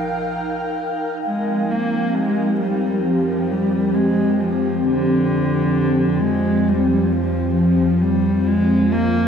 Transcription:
Already playing: synth drone A#1, cello F3, analog synth pad D#4 A#4 F5 G5
1.21 synth drone F2, analog synth pad F3, cello G#3
1.28 analog synth pad C4
1.70 cello A#3
2.03 analog synth pad G4
2.14 cello G#3
2.61 cello G3
3.05 cello F3
3.51 cello G3
3.94 cello G#3
4.40 cello F3
4.84 cello D3
6.20 cello G#3
6.68 cello G3
7.12 cello F3
7.55 cello F3
8.01 cello G3
8.13 analog synth pad F4
8.47 cello G#3
8.93 cello A#3

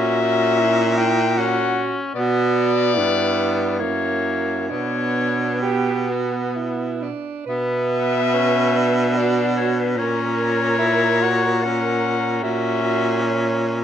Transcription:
Already playing: baritone saxophone A#2, tenor saxophone C#4, alto saxophone F#4, clarinet E5
0.22 tenor saxophone C#4
0.59 alto saxophone E4
0.98 alto saxophone E4, clarinet G5
1.37 tenor saxophone C#4, alto saxophone F#4, clarinet F#5
2.14 baritone saxophone B2, tenor saxophone B3, alto saxophone F#4, clarinet D5
2.94 baritone saxophone G2, tenor saxophone B3, alto saxophone E4
3.79 baritone saxophone F#2, tenor saxophone A#3, alto saxophone E4, clarinet C#5
4.69 baritone saxophone B2, tenor saxophone B3, alto saxophone D4, clarinet C#5
5.62 tenor saxophone B3, alto saxophone G4, clarinet B4
6.11 alto saxophone F#4
6.55 alto saxophone E4
7.02 alto saxophone D4
7.46 baritone saxophone B2, tenor saxophone B3, alto saxophone B4, clarinet E5
8.34 tenor saxophone C#4
8.76 tenor saxophone D4
9.15 alto saxophone F#4, clarinet D5
9.57 clarinet C#5
9.79 clarinet B4
9.96 baritone saxophone A#2, tenor saxophone C#4, alto saxophone A#4, clarinet C#5
10.78 tenor saxophone E4
11.22 tenor saxophone F#4
11.63 tenor saxophone C#4, alto saxophone A#4, clarinet F#5
12.43 baritone saxophone A#2, tenor saxophone C#4, alto saxophone F#4, clarinet E5
12.83 alto saxophone F#4
13.21 alto saxophone C#5

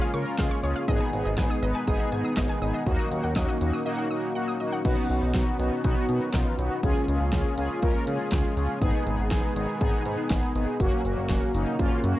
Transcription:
Already playing: analog synth pad C#3 G#3 A#3 F4, analog polysynth C#4 F4 G#4
0.01 synth arpeggio sound F5
0.14 analog synth bass C#3, analog polysynth C#4 F4 A#4, synth arpeggio sound C#6, closed hi-hat
0.39 analog synth bass C#2, analog polysynth C#4 F4 G#4, synth arpeggio sound F5, kick, snare, clap, closed hi-hat
0.51 synth arpeggio sound C#6
0.63 analog synth bass C#2, analog polysynth C#4 F4 G#4, synth arpeggio sound C#5, closed hi-hat
0.76 synth arpeggio sound F5
0.88 analog synth bass G#1, analog synth pad D#3 G#3 B3 G#4, analog polysynth B3 D#4 G#4, synth arpeggio sound D#5, kick, closed hi-hat
1.01 synth arpeggio sound G#5
1.13 analog synth bass G#1, analog polysynth B3 D#4 G#4, closed hi-hat
1.25 analog synth bass G#1, synth arpeggio sound D#5
1.38 analog synth bass G#1, analog polysynth B3 D#4 G#4, synth arpeggio sound G#5, kick, snare, closed hi-hat
1.50 synth arpeggio sound D#6
1.63 analog synth bass G#1, analog polysynth B3 D#4 B4, synth arpeggio sound D#5, closed hi-hat
1.75 synth arpeggio sound G#5
1.87 analog synth bass G#1, analog polysynth B3 D#4 G#4, synth arpeggio sound D#6, kick, closed hi-hat
2.00 synth arpeggio sound D#5
2.12 analog synth bass G#2, analog polysynth B3 D#4 G#4, synth arpeggio sound G#5, closed hi-hat
2.25 synth arpeggio sound D#6
2.37 analog synth bass G#1, analog polysynth B3 D#4 G#4, synth arpeggio sound D#5, kick, snare, clap, closed hi-hat
2.49 synth arpeggio sound G#5
2.62 analog synth bass G#1, analog polysynth B3 D#4 G#4, synth arpeggio sound D#6, closed hi-hat
2.74 synth arpeggio sound D#5
2.86 analog synth bass D#2, analog polysynth A#3 D#4 F#4, analog synth pad A#3 C#4 F#4, kick, closed hi-hat
2.99 synth arpeggio sound D#6
3.11 analog synth bass D#2, analog polysynth A#3 D#4 F#4, closed hi-hat
3.24 analog synth bass D#2, synth arpeggio sound F#5
3.36 analog synth bass D#2, analog polysynth A#3 D#4 F#4, synth arpeggio sound D#6, kick, snare, closed hi-hat
3.49 synth arpeggio sound D#5
3.61 analog synth bass D#2, analog polysynth A#3 D#4 F#4, closed hi-hat
3.73 synth arpeggio sound D#6
3.86 analog polysynth A#3 D#4 F#4, synth arpeggio sound D#5
3.98 synth arpeggio sound F#5
4.10 analog polysynth A#3 D#4 F#4, synth arpeggio sound D#6
4.35 analog polysynth A#3 D#4 F#4, synth arpeggio sound F#5
4.48 synth arpeggio sound D#6
4.60 analog polysynth A#3 D#4 F#4, synth arpeggio sound D#5
4.73 synth arpeggio sound F#5
4.85 analog synth bass B1, analog synth pad D#3 B3 C#4 F#4, analog polysynth B3 D#4 F#4, kick, closed hi-hat, crash
5.10 analog synth bass B1, analog polysynth B3 D#4 F#4, closed hi-hat
5.22 analog synth bass B1
5.34 analog synth bass B1, analog polysynth B3 D#4 F#4, kick, snare, closed hi-hat
5.59 analog synth bass B1, analog polysynth B3 D#4 F#4, closed hi-hat
5.84 analog synth bass B1, analog polysynth B3 D#4 F#4, kick, closed hi-hat
6.09 analog synth bass B2, analog polysynth B3 D#4 F#4, closed hi-hat
6.34 analog synth bass B1, analog polysynth B3 D#4 F4, kick, snare, clap, closed hi-hat
6.58 analog synth bass B1, analog polysynth B3 D#4 F#4, closed hi-hat
6.83 analog synth bass C#2, analog synth pad C#3 G#3 A#3 F4, analog polysynth C#4 F4 G#4, kick, closed hi-hat
7.08 analog synth bass C#2, analog polysynth C#4 F4 G#4, closed hi-hat
7.21 analog synth bass C#2
7.33 analog synth bass C#2, analog polysynth C#4 F4 G#4, kick, snare, closed hi-hat
7.57 analog synth bass C#2, analog polysynth C#4 F4 G#4, closed hi-hat
7.82 analog synth bass C#2, analog polysynth C#4 F4 A#4, kick, closed hi-hat
8.07 analog synth bass C#3, analog polysynth C#4 F4 G#4, closed hi-hat
8.32 analog synth bass C#2, analog polysynth C#4 F4 G#4, kick, snare, clap, closed hi-hat
8.57 analog synth bass C#2, analog polysynth C#4 F4 G#4, closed hi-hat
8.82 analog synth bass G#1, analog synth pad D#3 B3 G#4, analog polysynth B3 D#4 G#4, kick, closed hi-hat
9.06 analog synth bass G#1, analog polysynth B3 D#4 G#4, closed hi-hat
9.19 analog synth bass G#1
9.31 analog synth bass G#1, analog polysynth B3 D#4 G#4, kick, snare, closed hi-hat
9.56 analog synth bass G#1, analog polysynth B3 D#4 G#4, closed hi-hat
9.81 analog synth bass G#1, analog polysynth B3 D#4 G#4, kick, closed hi-hat
10.05 analog synth bass G#2, analog polysynth B3 D#4 G#4, closed hi-hat
10.30 analog synth bass G#1, analog polysynth B3 D#4 G#4, kick, snare, clap, closed hi-hat
10.55 analog synth bass G#1, analog polysynth B3 D#4 G#4, closed hi-hat
10.80 analog synth bass F#1, analog synth pad C#3 F#3 A#3 F#4, analog polysynth A#3 C#4 F#4, kick, closed hi-hat
11.05 analog synth bass F#1, analog polysynth A#3 C#4 F#4, closed hi-hat
11.17 analog synth bass F#1
11.29 analog synth bass F#1, analog polysynth A#3 C#4 F#4, kick, snare, closed hi-hat
11.54 analog synth bass F#1, analog polysynth A#3 C#4 D#4, closed hi-hat
11.79 analog synth bass F#1, analog polysynth A#3 C#4 F4, kick, closed hi-hat
12.04 analog synth bass F#2, analog polysynth A#3 C#4 F#4, closed hi-hat

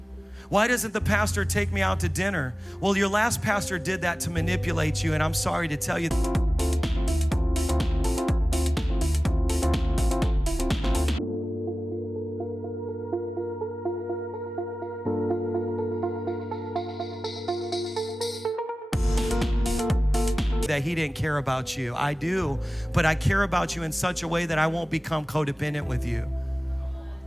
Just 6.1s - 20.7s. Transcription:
Already playing: tine electric piano C4 E4 F4
6.11 fm bass A1, synth arpeggio sound E4, kick, open hi-hat
6.24 tine electric piano C4 E4 F4, closed hi-hat
6.35 synth arpeggio sound E4, kick, closed hi-hat
6.48 fm bass D2
6.58 tine electric piano C4 E4 F4, synth arpeggio sound A4, open hi-hat
6.73 closed hi-hat
6.83 fm bass D2, synth arpeggio sound E4, kick, snare, closed hi-hat
6.96 tine electric piano C4 E4 F4
7.07 fm bass D2, synth arpeggio sound E4, open hi-hat
7.21 closed hi-hat
7.31 fm bass D2, tine electric piano C4 E4 F4, synth arpeggio sound A4, kick, closed hi-hat
7.56 synth arpeggio sound E4, open hi-hat
7.69 fm bass D2, tine electric piano C4 E4 F4, closed hi-hat
7.80 synth arpeggio sound E4, kick, snare, closed hi-hat
8.04 fm bass A1, synth arpeggio sound A4, open hi-hat
8.17 tine electric piano C4 E4 F4, closed hi-hat
8.28 synth arpeggio sound E4, kick, closed hi-hat
8.42 fm bass D2
8.52 tine electric piano C4 E4 F4, synth arpeggio sound E4, open hi-hat
8.66 closed hi-hat
8.77 fm bass D2, synth arpeggio sound A4, kick, snare, closed hi-hat
8.90 tine electric piano C4 E4 F4
9.01 fm bass D2, synth arpeggio sound E4, open hi-hat
9.15 closed hi-hat
9.25 fm bass D2, tine electric piano C4 E4 F4, synth arpeggio sound E4, kick, closed hi-hat
9.49 synth arpeggio sound A4, open hi-hat
9.62 fm bass D2, tine electric piano C4 E4 F4, closed hi-hat
9.74 synth arpeggio sound E4, kick, snare, closed hi-hat
9.98 fm bass A1, synth arpeggio sound E4, kick, open hi-hat
10.11 tine electric piano C4 E4 F4, closed hi-hat
10.22 synth arpeggio sound A4, kick, snare, closed hi-hat
10.36 fm bass D1
10.46 synth arpeggio sound E4, open hi-hat
10.59 tine electric piano C4 E4 F4, closed hi-hat
10.70 fm bass A1, synth arpeggio sound E4, kick, snare, closed hi-hat
10.83 tine electric piano C4 E4 F4, snare
10.95 fm bass D2, synth arpeggio sound A4, open hi-hat
11.08 snare, closed hi-hat
11.18 tine electric piano G2 A#3 D4 F4 A4, synth arpeggio sound F4, string machine A#4, crash
11.43 synth arpeggio sound A4, tambourine
11.57 tambourine
11.67 synth arpeggio sound F4, tambourine
11.80 tambourine
11.91 synth arpeggio sound F4, tambourine
12.05 tambourine
12.16 synth arpeggio sound A4, tambourine
12.30 tambourine
12.40 synth arpeggio sound F4, tambourine
12.53 tambourine
12.64 synth arpeggio sound F4, tambourine
12.77 tambourine
12.88 synth arpeggio sound A4, tambourine
13.02 tambourine
13.13 synth arpeggio sound F4, tambourine
13.26 tambourine
13.36 synth arpeggio sound F4, tambourine
13.50 tambourine
13.61 synth arpeggio sound A4, tambourine
13.75 tambourine
13.85 synth arpeggio sound F4, tambourine
13.98 tambourine
14.09 synth arpeggio sound F4, tambourine
14.23 tambourine
14.33 synth arpeggio sound A4, tambourine
14.47 tambourine
14.58 synth arpeggio sound F4, tambourine
14.71 tambourine
14.82 synth arpeggio sound F4, tambourine
14.96 tambourine
15.05 tine electric piano G2 A#3 D4 F4 A4, synth arpeggio sound A4, tambourine
15.20 tambourine
15.30 synth arpeggio sound F4, tambourine
15.44 tambourine
15.54 synth arpeggio sound F4, tambourine
15.68 tambourine
15.78 synth arpeggio sound A4, tambourine
15.92 tambourine
16.02 synth arpeggio sound F4, tambourine
16.16 tambourine
16.27 synth arpeggio sound F4, tambourine
16.41 tambourine
16.51 synth arpeggio sound A4, tambourine
16.65 tambourine
16.75 synth arpeggio sound F4, tambourine
16.89 tambourine
17.00 synth arpeggio sound F4, tambourine
17.13 tambourine
17.24 synth arpeggio sound A4, tambourine
17.38 tambourine
17.48 synth arpeggio sound F4, tambourine
17.61 tambourine
17.72 synth arpeggio sound F4, tambourine
17.86 tambourine
17.96 synth arpeggio sound A4, tambourine
18.10 tambourine
18.20 synth arpeggio sound A#4, tambourine
18.35 tambourine
18.45 synth arpeggio sound A4
18.58 synth arpeggio sound A#4
18.69 synth arpeggio sound A#4
18.92 fm bass G1, tine electric piano A#3 F4 A4, synth arpeggio sound F4, kick, closed hi-hat, crash, impact
19.17 synth arpeggio sound A4, snare, open hi-hat
19.30 fm bass G1, tine electric piano A#3 F4 A#4, closed hi-hat
19.42 synth arpeggio sound F4, kick, snare, closed hi-hat
19.66 fm bass D1, synth arpeggio sound F4, open hi-hat
19.79 tine electric piano A#3 F4 A4, closed hi-hat
19.90 synth arpeggio sound A4, kick, closed hi-hat
20.04 fm bass G1
20.14 tine electric piano A#3 F4 A4, synth arpeggio sound F4, open hi-hat
20.28 closed hi-hat
20.38 fm bass G1, synth arpeggio sound F4, kick, snare, closed hi-hat
20.51 tine electric piano A#3 F4 A4
20.62 fm bass G1, synth arpeggio sound A4, open hi-hat

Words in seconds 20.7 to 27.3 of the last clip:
that he didn't care about you. I do, but I care about you in such a way that I won't become codependent with you.